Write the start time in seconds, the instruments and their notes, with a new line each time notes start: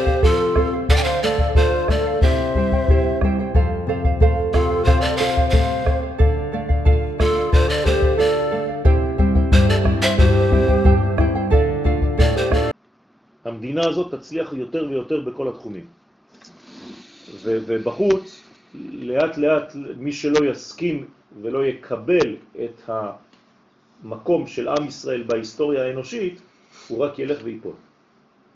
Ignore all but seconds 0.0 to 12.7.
Already playing: nylon-string guitar C3 C4, quena G4, pan flute C5
0.06 charango C5 F5, bombo low
0.23 nylon-string guitar F3, quena F4, charango A4 C5 F5, pan flute A4, bombo low
0.56 nylon-string guitar C4, charango A4 C5 F5, bombo rim, bombo low
0.73 charango C5 F5
0.89 nylon-string guitar D3, charango A4 D5 F5, quena D5, pan flute F5, bombo low
0.96 quena D5, pan flute G5
1.04 quena C5, pan flute F5
1.23 nylon-string guitar A3, charango A4 D5 F5, quena A4, pan flute D5
1.38 charango D5 F5, bombo low
1.55 quena F4, charango A4 D5 F5, nylon-string guitar A4, pan flute C5, bombo low
1.88 nylon-string guitar A3, quena A4, charango A4 D5 F5, pan flute D5, bombo rim, bombo low
2.07 charango D5 F5
2.22 nylon-string guitar C3, charango E4 G4 C5 E5 G5, quena C5, pan flute E5, bombo low
2.55 nylon-string guitar G3, charango E4 C5 E5 G5, bombo low
2.72 charango E4 C5 G5, bombo low
2.88 charango E4 G4 C5 E5 G5, nylon-string guitar G4, bombo low
3.21 nylon-string guitar G3, charango E4 C5 E5 G5, bombo rim, bombo low
3.39 charango E4 C5 G5
3.54 nylon-string guitar F2, charango A4 C5 F5, bombo low
3.87 nylon-string guitar C3, charango A4 C5 F5
4.04 charango C5 F5, bombo low
4.20 nylon-string guitar A3, charango A4 C5 F5, bombo low
4.53 nylon-string guitar C3, quena F4, pan flute A4, charango A4 C5 F5, bombo rim, bombo low
4.70 charango C5 F5
4.84 nylon-string guitar C3, quena F4, charango A4 C5 F5, pan flute C5, bombo low
5.01 quena A4, pan flute D5
5.17 nylon-string guitar F4, charango A4 C5, quena C5, pan flute F5
5.21 charango F5
5.36 charango C5 F5, bombo low
5.49 nylon-string guitar A3, charango A4 F5, quena C5, pan flute F5, bombo low
5.53 charango C5
5.86 nylon-string guitar C3, charango A4 C5 F5, bombo rim, bombo low
6.03 charango C5 F5
6.18 nylon-string guitar D3, charango A4 D5 F5, bombo low
6.52 nylon-string guitar A3, charango A4 D5 F5
6.69 charango D5 F5, bombo low
6.85 nylon-string guitar F4, charango A4 D5 F5, bombo low
7.18 nylon-string guitar A3, quena F4, charango A4 D5 F5, pan flute A4, bombo rim, bombo low
7.35 charango D5 F5
7.52 nylon-string guitar D3, quena F4, charango A4 D5 F5, pan flute C5, bombo low
7.68 quena A4, pan flute D5
7.84 nylon-string guitar A3, quena G4, charango A4 D5 F5, pan flute C5, bombo low
8.02 charango D5 F5, bombo low
8.17 nylon-string guitar F4, quena A4, charango A4 D5 F5, pan flute D5
8.51 nylon-string guitar A3, charango A4 D5 F5
8.68 charango D5 F5
8.85 nylon-string guitar C3, charango E4 G4 C5 E5 G5, bombo low
9.18 nylon-string guitar G3 C4 E4, charango E4 C5 E5 G5, bombo low
9.35 charango E4 C5 G5, bombo low
9.52 nylon-string guitar G2, charango E4 G4 C5 E5 G5, quena G4, pan flute C5, bombo low
9.68 quena A4, pan flute D5
9.84 nylon-string guitar G3 C4 E4, charango E4 C5 E5 G5, bombo rim, bombo low
10.02 charango E4 C5 G5, quena C5, pan flute E5
10.18 nylon-string guitar G2, charango E4 G4 C5 E5 G5, quena G4, pan flute C5, bombo low
10.50 nylon-string guitar G3 C4 E4, charango E4 C5 E5 G5, bombo low
10.68 charango E4 C5 G5, bombo low
10.84 nylon-string guitar G2, charango E4 G4 C5 E5 G5, bombo low
11.18 nylon-string guitar G3 C4 E4, charango E4 C5 E5 G5, bombo rim, bombo low
11.35 charango E4 C5 G5
11.50 nylon-string guitar D3, charango A4 D5 F5, bombo low
11.84 nylon-string guitar A3 D4 F4, charango A4 D5 F5, bombo low
12.02 charango D5 F5, bombo low
12.18 nylon-string guitar A2, charango A4 D5 F5, quena A4, pan flute D5, bombo low
12.36 quena G4, pan flute C5
12.50 nylon-string guitar A3 D4 F4, charango A4 D5 F5, quena A4, pan flute D5, bombo rim, bombo low
12.68 charango F5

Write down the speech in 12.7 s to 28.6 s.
המדינה הזאת תצליח יותר ויותר בכל התחומים. ובחוץ, לאט לאט מי שלא יסכים ולא יקבל את המקום של עם ישראל בהיסטוריה האנושית, הוא רק ילך ויפול.